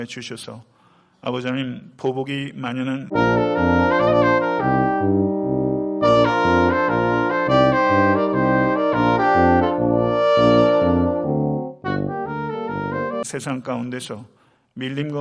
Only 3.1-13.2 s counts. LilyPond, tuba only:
\new Staff \with { instrumentName = "Tuba" } { \clef bass \time 7/8 \key bes \major \tempo 4 = 145 bes,,4 f,4 bes,,4. | c,4 g,4 c,4. | bes,,4 f,4 bes,,4. | c,4 g,4 c,4. |
bes,,4 f,4 bes,,4. | bes,,4 f,4 d,4. | \key g \minor g,,4 d,4 g,,4. | }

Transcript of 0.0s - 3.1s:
주셔서 아버지 하나님 보복이 만연한